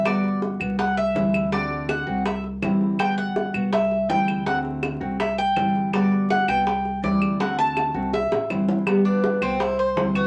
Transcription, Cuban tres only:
X:1
M:4/4
L:1/8
Q:1/4=163
K:G
V:1 name="Cuban tres"
d2 z2 f e3 | d2 f2 e z3 | g f3 e2 g2 | f z3 e g3 |
d2 f g3 d2 | f a3 e2 z2 | z D2 C E c2 F |]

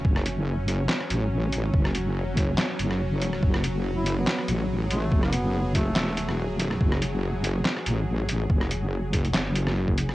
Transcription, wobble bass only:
X:1
M:4/4
L:1/8
Q:"Swing 16ths" 1/4=142
K:F#m
V:1 name="Wobble bass" clef=bass
F,,,4 z A,,,3 | F,,,4 z F,,,3 | F,,,4 z A,,,3 | F,,,4 E,,,4 |
F,,,4 z A,,,3 | F,,,4 F,,,4 |]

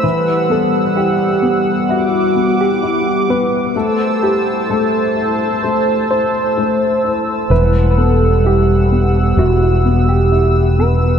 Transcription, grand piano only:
X:1
M:4/4
L:1/8
Q:1/4=64
K:Em
V:1 name="Grand piano"
E, B, E B, E B, E B, | A, E A, E A, E A, E | E, B, E B, E B, E B, |]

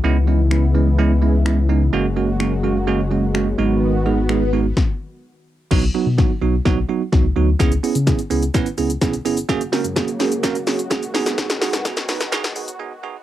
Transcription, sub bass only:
X:1
M:4/4
L:1/16
Q:1/4=127
K:B
V:1 name="Sub bass" clef=bass
C,,16 | F,,,12- F,,,2 G,,,2- | G,,,8 z8 | B,,,2 z B,,2 z B,,,2 B,,,2 z2 C,,2 =D,,2 |
C,,2 z C,2 z C,,2 z2 C,,2 B,,,2 =G,,,2 | F,,,2 z F,,2 z F,,,2 F,,,2 z2 A,,,2 G,,,2 | G,,,2 z G,,2 z F,,2 G,,2 G,,,2 z4 |]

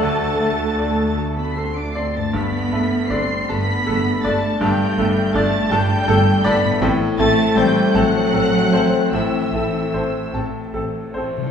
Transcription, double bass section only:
X:1
M:6/8
L:1/16
Q:3/8=52
K:G
V:1 name="Double bass section" clef=bass
D,,8- D,,3 z | G,,,2 G,,,2 G,,,2 G,,,2 G,,,2 G,,,2 | G,,,2 G,,,2 G,,,2 G,,,2 G,,,2 G,,,2 | A,,,2 A,,,2 A,,,2 A,,,2 A,,,2 A,,,2 |
A,,,2 A,,,2 A,,,2 A,,,2 A,,,2 A,,,2 |]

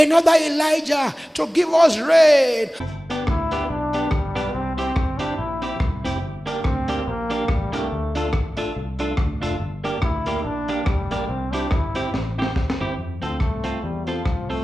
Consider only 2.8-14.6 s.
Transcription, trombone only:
X:1
M:4/4
L:1/8
Q:"Swing" 1/4=142
K:F
V:1 name="Trombone"
z2 E2 D2 G,2 | C C2 D E2 z2 | z2 C2 B,2 G, A,- | A, z6 z |
z2 E2 D2 G,2 | C D E2 z4 | z C A,2 G, F,2 A, |]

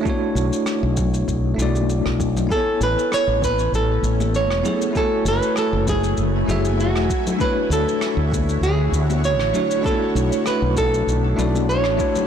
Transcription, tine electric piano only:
X:1
M:4/4
L:1/8
Q:"Swing 16ths" 1/4=98
K:Bdor
V:1 name="Tine electric piano"
[A,DEFc]4- [A,DEFc] [A,DEFd]3 | [B,EAcg]6- [B,EAcg] [B,EGAc] | [A,EFcg]4- [A,EFcg] [A,EFGe]2 z | [A,DEFc]6- [A,DEFc] [A,DEFc] |
[A,DEFc]4- [A,DEFc] [A,DEFd]2 [A,DEFc] |]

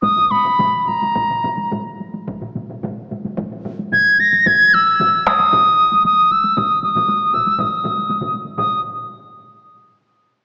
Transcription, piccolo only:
X:1
M:4/4
L:1/16
Q:1/4=114
K:none
V:1 name="Piccolo"
_e'2 _c'3- c'/2 c'/2 _b6 z4 | z12 _a'2 _b'2 | _a'2 _f'4 _e'6 e'2 f'2 | _e'2 e'4 _f'2 e'6 z2 |
_e'2 z12 z2 |]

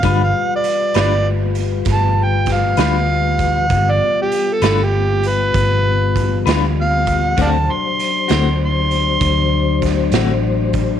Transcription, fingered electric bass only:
X:1
M:12/8
L:1/8
Q:3/8=65
K:G
V:1 name="Fingered electric bass" clef=bass
G,,, z2 G,,,3 G,,,3 D,,3 | G,,, z2 G,,,3 G,,,3 D,,3 | D,, z2 D,,3 D,,3 A,,,3 |]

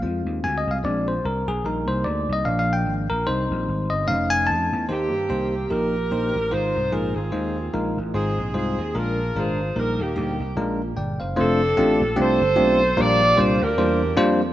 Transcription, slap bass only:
X:1
M:4/4
L:1/8
Q:"Swing" 1/4=148
K:Eb
V:1 name="Slap bass" clef=bass
F,, E,, D,, C,, B,,,2 C,, _C,, | B,,, C,, D,, C,, B,,,2 A,,, B,,, | C,, B,,, A,,, G,,, F,,,2 F,, _F,, | E,, G,, C,,2 B,,,2 B,,, =A,,, |
A,,, C,, B,,, A,,, E,,2 B,,, =A,,, | A,,, B,,, C,, E,, B,,,2 A,,,2 | B,,, E,, D,, C,, B,,,2 G,,, _G,,, | [K:F] F,,,2 A,,, B,,, C,, G,,, =B,,,2 |
B,,,2 C,, D,, E,,2 F,,2 |]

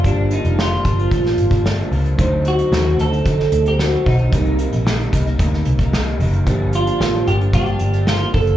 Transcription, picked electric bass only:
X:1
M:4/4
L:1/16
Q:1/4=112
K:Gm
V:1 name="Picked electric bass" clef=bass
G,,,3 F,,,3 G,,,2 A,,,2 G,,,4 ^C,,2 | D,,4 E,,2 D,,2 D,2 D,,4 =B,,,2 | C,,3 B,,,3 C,,2 D,,2 C,,4 ^F,,,2 | G,,,4 A,,,2 G,,,2 G,,2 G,,,4 ^F,,,2 |]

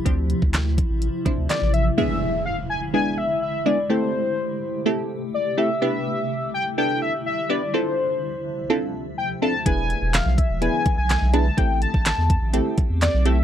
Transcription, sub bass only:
X:1
M:4/4
L:1/16
Q:1/4=125
K:Ephr
V:1 name="Sub bass" clef=bass
D,,3 D,,4 A,,,2 z2 D,, z A,,,3 | z16 | z16 | z16 |
z16 | E,,,3 E,,,2 B,,,2 E,,,2 z2 B,,,2 B,,,3 | A,,,3 A,,,2 E,,2 A,,,2 z2 E,,2 B,,,3 |]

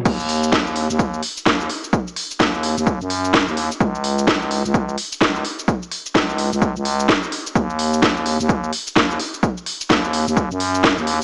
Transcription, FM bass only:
X:1
M:4/4
L:1/16
Q:"Swing 16ths" 1/4=128
K:Ebm
V:1 name="FM bass" clef=bass
E,,4 E,,3 E,,3 z2 E,,2 z2 | z4 E,,3 E,,2 G,,4 E,,2 z | D,,4 D,,3 D,,3 z2 D,,2 z2 | z4 D,,3 D,,2 D,,3 z4 |
E,,4 E,,3 E,,3 z2 E,,2 z2 | z4 E,,3 E,,2 G,,4 E,,2 z |]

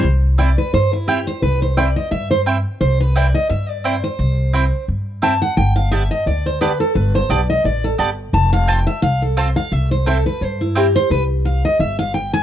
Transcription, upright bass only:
X:1
M:4/4
L:1/8
Q:"Swing" 1/4=174
K:C
V:1 name="Upright bass" clef=bass
C,,4 G,,4 | C,,4 G,,4 | C,,4 G,,4 | C,,4 G,,4 |
G,,,4 D,,4 | G,,,2 B,,,2 A,,,2 G,,,2 | F,,,4 C,,4 | C,,4 G,,4 |
C,,4 G,,,4 |]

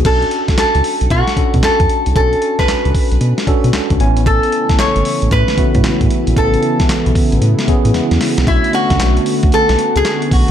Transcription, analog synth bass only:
X:1
M:4/4
L:1/16
Q:"Swing 16ths" 1/4=114
K:Bdor
V:1 name="Analog synth bass" clef=bass
B,,,2 z C,, C,, C,, z B,,, B,, z B,, B,, E,, E,, z =C,, | B,,,2 z C,, C,, C,, z B,,, B,, z B,, B,, C,, C,, A,,,2- | A,,,2 z G,,, G,,, G,,, z A,,, A,, z A,, A,, A,, A,, z _B,,, | A,,,2 z B,,, B,,, B,,, z A,,, A,, z A,, A,, E,, E,, z =C,, |
B,,, z2 C,, B,,,2 z D,, B,,, B,,, z C,, z2 B,,, z |]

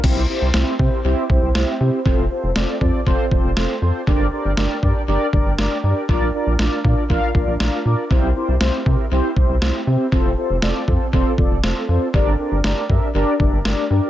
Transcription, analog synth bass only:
X:1
M:4/4
L:1/16
Q:1/4=119
K:F
V:1 name="Analog synth bass" clef=bass
C,, C,, z C,, C,, z C, z C,, z C,, C,, C,, z C, z | F,,, F,,, z F,,, F,,, z F,, z F,,, z F,,, F,,, F,,, z F,, z | G,,, G,,, z G,,, G,,, z G,, z G,,, z G,,, G,,, G,,, z G,, z | B,,, B,,, z B,,, B,,, z B,, z B,,, z B,,, B,,, B,,, z B,, z |
C,, C,, z C,, C,, z C, z C,, z C,, C,, C,, z C, z | F,,, F,,, z F,,, F,,, z F,, z F,,, z F,,, F,,, F,,, z F,, z | G,,, G,,, z G,,, G,,, z G,, z G,,, z G,,, G,,, G,,, z G,, z |]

